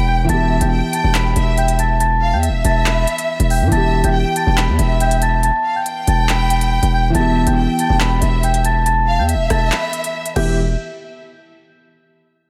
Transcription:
Already playing: 808-style bass E1, felt piano E3 B3 G4, violin section G5, downlifter
0.07 celesta G5 G6
0.24 felt piano E3
0.29 808-style bass E1, felt piano B3, violin section E5, celesta A5 A6, closed hi-hat
0.34 felt piano G4
0.60 808-style bass E1, celesta G5 G6, closed hi-hat
0.72 violin section G5
0.93 celesta A5 A6, closed hi-hat
1.04 808-style bass E1
1.15 celesta B5 B6, clap, closed hi-hat
1.36 808-style bass E1, violin section E5, closed hi-hat
1.58 celesta G5 G6, closed hi-hat
1.68 closed hi-hat
1.79 celesta A5 A6, closed hi-hat
2.00 celesta A5 A6, closed hi-hat
2.22 violin section F5
2.33 808-style bass E2, celesta G5 G6
2.43 violin section E5, closed hi-hat
2.49 808-style bass E1
2.65 808-style bass E1, celesta A5 A6, closed hi-hat
2.86 celesta B5 B6, clap, closed hi-hat
3.07 closed hi-hat
3.18 closed hi-hat
3.40 808-style bass E1, closed hi-hat
3.50 celesta G5 G6, open hi-hat
3.61 808-style bass G2
3.67 felt piano E3
3.72 808-style bass E1, felt piano B3, violin section E5, celesta A5 A6, closed hi-hat
3.77 felt piano G4
4.04 808-style bass E1, celesta G5 G6, closed hi-hat
4.15 violin section G5
4.36 celesta A5 A6, closed hi-hat
4.47 808-style bass E1
4.57 celesta B5 B6, clap, closed hi-hat
4.68 808-style bass E2
4.79 808-style bass E1, violin section E5, closed hi-hat
5.00 celesta G5 G6, closed hi-hat
5.11 closed hi-hat
5.22 celesta A5 A6, closed hi-hat
5.43 celesta A5 A6, closed hi-hat
5.65 violin section F5
5.75 celesta G5 G6
5.86 violin section G5, closed hi-hat
6.07 808-style bass E1, celesta A5 A6, closed hi-hat
6.29 celesta B5 B6, clap, closed hi-hat
6.50 closed hi-hat
6.61 closed hi-hat
6.83 808-style bass E1, closed hi-hat
6.93 celesta G5 G6
7.10 felt piano E3
7.14 808-style bass E1, felt piano B3, violin section E5, celesta A5 A6, closed hi-hat
7.19 felt piano G4
7.46 808-style bass E1, celesta G5 G6, closed hi-hat
7.57 violin section G5
7.79 celesta A5 A6, closed hi-hat
7.90 808-style bass E1
8.00 celesta B5 B6, clap, closed hi-hat
8.22 808-style bass E1, violin section E5, closed hi-hat
8.43 celesta G5 G6, closed hi-hat
8.54 closed hi-hat
8.65 celesta A5 A6, closed hi-hat
8.86 celesta A5 A6, closed hi-hat
9.08 violin section F5
9.18 808-style bass E2, celesta G5 G6
9.29 violin section E5, closed hi-hat
9.34 808-style bass E1
9.50 808-style bass E1, celesta A5 A6, cross-stick, closed hi-hat
9.71 celesta B5 B6, clap, closed hi-hat
9.93 closed hi-hat
10.04 closed hi-hat
10.26 closed hi-hat
10.36 808-style bass E1, felt piano E3 B3 G4, violin section E5, celesta G6, crash

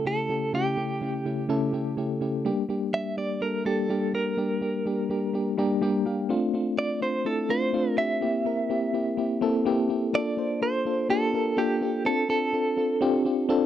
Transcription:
Already playing: fm electric piano C#3 A3 C#4 E4 G4 A4
0.05 fm electric piano C#3 A3 C#4 E4 G4, clean electric guitar A4
0.29 fm electric piano C#3 A3 C#4 E4 G4
0.53 fm electric piano C#3 A3 C#4 E4 G4, clean electric guitar G4
0.77 fm electric piano C#3 A3 C#4 E4 G4
1.01 fm electric piano C#3 A3 C#4 E4 G4
1.25 fm electric piano C#3 A3 C#4 E4 G4
1.49 fm electric piano C#3 A3 C#4 E4 A4
1.73 fm electric piano C#3 A3 C#4 E4 G4
1.97 fm electric piano C#3 A3 C#4 E4 G4
2.21 fm electric piano C#3 A3 C#4 E4 G4
2.45 fm electric piano G3 A#3 D4 G4
2.69 fm electric piano G3 A#3 D4 G4
2.93 fm electric piano G3 D4 G4, clean electric guitar E5
3.17 fm electric piano G3 A#3 D4 G4, clean electric guitar D5
3.41 fm electric piano G3 A#3 D4 A4, clean electric guitar A#4
3.65 fm electric piano G3 A#3 D4 G4, clean electric guitar A4
3.89 fm electric piano G3 A#3 D4 G4
4.13 fm electric piano G3 A#3 D4 G4, clean electric guitar A#4
4.37 fm electric piano G3 A#3 D4 G4
4.61 fm electric piano G3 A#3 D4 G4
4.86 fm electric piano G3 A#3 D4 G4
5.09 fm electric piano G3 A#3 D4 G4
5.33 fm electric piano G3 A#3 D4 G4
5.58 fm electric piano G3 A#3 D4 G4 A#5
5.81 fm electric piano G3 A#3 D4 G4 G5
6.05 fm electric piano G3 A#3 D4 G4 F5
6.29 fm electric piano A3 C4 D4 F4
6.54 fm electric piano A3 C4 D4 F4
6.77 fm electric piano A3 C4 D4 F4, clean electric guitar D5
7.01 fm electric piano A3 C4 D4 F4, clean electric guitar C5
7.25 fm electric piano A3 C4 D4 E4, clean electric guitar A4
7.49 fm electric piano A3 C4 D4 F4, clean electric guitar C5
7.73 fm electric piano A3 C4 D4 F4
7.98 fm electric piano A3 C4 D4 G4, clean electric guitar E5
8.21 fm electric piano A#3 C4 E4 G4
8.45 fm electric piano A#3 C4 E4 A#4
8.69 fm electric piano A#3 C4 E4 G4
8.93 fm electric piano A#3 C4 E4 G4
9.17 fm electric piano A#3 C4 E4 G4
9.41 fm electric piano A#3 C4 E4 A4
9.65 fm electric piano A#3 C4 E4 G4
9.89 fm electric piano A#3 C4 E4 G4
10.13 fm electric piano A#3 D4 F4 A4, clean electric guitar D5
10.37 fm electric piano A#3 D4 F4 C5
10.61 fm electric piano A#3 D4 F4 A4, clean electric guitar C5
10.85 fm electric piano A#3 D4 F4 A4
11.09 fm electric piano A#3 D4 F4 G4, clean electric guitar A4
11.33 fm electric piano A#3 D4 F4 A#4
11.57 fm electric piano A#3 D4 F4 A4, clean electric guitar G4
11.81 fm electric piano A#3 D4 F4 A4
12.05 fm electric piano C4 D4 F4 A4, clean electric guitar A4
12.29 fm electric piano C4 D4 F4 A4, clean electric guitar A4
12.53 fm electric piano C4 D4 F4 A4
12.77 fm electric piano C4 D4 F4 A4
13.01 fm electric piano C4 D4 F4 G4
13.25 fm electric piano C4 D4 F4 G4
13.49 fm electric piano C4 D4 F4 A4

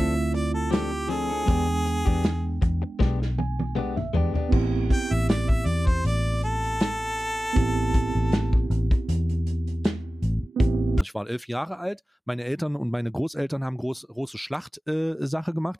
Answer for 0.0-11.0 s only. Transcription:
Already playing: fingered electric bass D2, clean electric guitar F3 C4 D4 A4, reed electric piano A3 C4 E4 F4, harmonica E5
0.16 muted clean electric guitar stroke
0.33 harmonica D5, muted clean electric guitar stroke, closed hi-hat
0.54 harmonica A4
0.71 clean electric guitar F3 C4 D4 A4, harmonica G4, snare, closed hi-hat
0.92 muted clean electric guitar stroke
1.09 clean electric guitar F3 C4 D4 A4, harmonica G#4, closed hi-hat
1.30 clean electric guitar C4 D4 A4
1.45 fingered electric bass E2, reed electric piano G#3 B3 D4, clean electric guitar G#3 B3 D4 G4, kick, closed hi-hat
1.50 reed electric piano G5
1.68 muted clean electric guitar stroke
1.85 muted clean electric guitar stroke, closed hi-hat
2.06 fingered electric bass E2, clean electric guitar B3 D4 G4, kick
2.24 snare, closed hi-hat
2.62 fingered electric bass E2, muted clean electric guitar stroke, kick, closed hi-hat
2.82 muted clean electric guitar stroke
2.99 fingered electric bass B1, clean electric guitar G#3 B3 D4 G4, kick, snare
3.20 muted clean electric guitar stroke, snare
3.38 reed electric piano G#5, muted clean electric guitar stroke, high tom
3.60 high tom
3.75 clean electric guitar G#3 B3 D4 G4, reed electric piano F#5, mid tom
3.97 reed electric piano E5, muted clean electric guitar stroke, mid tom
4.13 fingered electric bass E2, clean electric guitar G#3 B3 D4 G4, reed electric piano D5, floor tom
4.34 clean electric guitar B3 D4 G4, muted fingered electric bass stroke, floor tom
4.49 reed electric piano B3 C4 E4 G4, kick, crash
4.53 fingered electric bass A1
4.90 harmonica G5, kick, closed hi-hat
5.11 fingered electric bass A1, harmonica E5, closed hi-hat
5.29 harmonica D5, snare, closed hi-hat
5.49 harmonica E5, kick, closed hi-hat
5.66 fingered electric bass E2, harmonica D5, closed hi-hat
5.86 harmonica C5, kick, closed hi-hat
6.04 fingered electric bass A1, harmonica D5, closed hi-hat
6.42 harmonica A4, closed hi-hat
6.63 closed hi-hat
6.80 snare, closed hi-hat
7.18 closed hi-hat
7.39 closed hi-hat
7.53 fingered electric bass A1, reed electric piano B3 C4 E4 G4, kick, closed hi-hat
7.94 kick, closed hi-hat
8.15 fingered electric bass A1
8.32 snare, closed hi-hat
8.53 kick
8.70 fingered electric bass A1, closed hi-hat
8.91 kick, closed hi-hat
9.08 fingered electric bass E2, closed hi-hat
9.29 closed hi-hat
9.47 closed hi-hat
9.67 closed hi-hat
9.84 snare, closed hi-hat
10.22 fingered electric bass A1, closed hi-hat
10.43 muted fingered electric bass stroke
10.56 reed electric piano B3 C4 E4, kick
10.60 fingered electric bass A1, reed electric piano G4, closed hi-hat
10.97 closed hi-hat

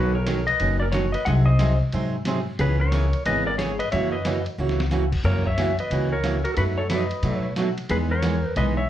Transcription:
Already playing: upright bass B1, steel-string acoustic guitar B2 D#3 F#3 C#4 D#4, electric slide guitar F#4 B4
0.15 electric slide guitar A#4 C#5
0.27 steel-string acoustic guitar B2 D#3 F#3 C#4 D#4, snare, hi-hat pedal, ride
0.47 electric slide guitar B4 D#5, ride
0.60 upright bass F#1, steel-string acoustic guitar B2 D#3 F#3 C#4 D#4, ride
0.80 electric slide guitar A#4 D5
0.92 steel-string acoustic guitar B2 D#3 F#3 C#4 D#4, electric slide guitar F#4 C#5, snare, hi-hat pedal, ride
1.12 electric slide guitar B4 D#5, ride
1.25 upright bass C2, steel-string acoustic guitar C3 F#3 C4 D#4 G#4 C5, electric slide guitar D#5 F#5, ride
1.46 electric slide guitar C5 D#5
1.59 steel-string acoustic guitar C3 F#3 C4 D#4 G#4 C5, snare, hi-hat pedal, ride
1.92 upright bass G#2, steel-string acoustic guitar C3 F#3 C4 D#4 G#4 C5, ride
2.25 steel-string acoustic guitar C3 F#3 C4 D#4 G#4 C5, snare, hi-hat pedal, ride
2.59 upright bass C#2, steel-string acoustic guitar C#3 E3 B3 C#4 G#4, electric slide guitar G#4 B4, ride
2.80 electric slide guitar A#4 C#5
2.92 steel-string acoustic guitar C#3 E3 B3 C#4 G#4, snare, hi-hat pedal, ride
3.13 ride
3.26 upright bass G#1, steel-string acoustic guitar C#3 E3 B3 C#4 G#4, electric slide guitar B4 D#5, ride
3.46 electric slide guitar A#4 D5
3.58 steel-string acoustic guitar C#3 E3 B3 C#4 G#4, electric slide guitar G#4 C#5, snare, hi-hat pedal, ride
3.79 electric slide guitar B4 D#5, ride
3.92 upright bass F#2, steel-string acoustic guitar C#3 E3 A#3 C#4 F#4, electric slide guitar C#5 E5, ride
4.12 electric slide guitar B4 D#5
4.25 steel-string acoustic guitar C#3 E3 A#3 C#4 F#4, snare, hi-hat pedal, ride
4.46 ride
4.58 upright bass C#2, steel-string acoustic guitar C#3 E3 A#3 C#4 F#4
4.69 snare
4.80 snare
4.91 steel-string acoustic guitar C#3 E3 A#3 C#4 F#4, snare, hi-hat pedal
5.12 kick, crash
5.24 upright bass F#2, steel-string acoustic guitar C#3 E3 A#3 C#4 F#4, electric slide guitar A#4 C#5
5.46 electric slide guitar C#5 E5, kick
5.58 steel-string acoustic guitar C#3 E3 A#3 C#4 F#4, snare, hi-hat pedal, ride
5.79 electric slide guitar B4 D#5, ride
5.90 upright bass C#2, steel-string acoustic guitar C#3 E3 A#3 C#4 F#4, ride
6.12 electric slide guitar A#4 C#5
6.24 steel-string acoustic guitar C#3 E3 A#3 C#4 F#4, snare, hi-hat pedal, ride
6.44 electric slide guitar F#4 A#4, ride
6.54 upright bass F#2, steel-string acoustic guitar B2 F#3 A3 F#4, electric slide guitar F#4 A4 B4, ride
6.58 steel-string acoustic guitar D#4
6.78 electric slide guitar A4 C#5
6.90 steel-string acoustic guitar B2 F#3 A3 D#4 F#4, electric slide guitar B4 D#5, snare, hi-hat pedal, ride
7.11 ride
7.23 upright bass B2, steel-string acoustic guitar B2 F#3 A3 D#4 F#4, ride
7.37 electric slide guitar C#5
7.56 steel-string acoustic guitar B2 F#3 A3 D#4 F#4, snare, hi-hat pedal, ride
7.78 ride
7.89 upright bass E2, steel-string acoustic guitar E3 G#3 B3 D#4 G#4, electric slide guitar G#4 B4, ride
8.11 electric slide guitar A#4 C#5
8.23 steel-string acoustic guitar E3 G#3 B3 D#4 G#4, snare, hi-hat pedal, ride
8.56 upright bass B1, steel-string acoustic guitar E3 G#3 B3 D#4 G#4, electric slide guitar B4 D#5, ride
8.77 electric slide guitar C#5 E5

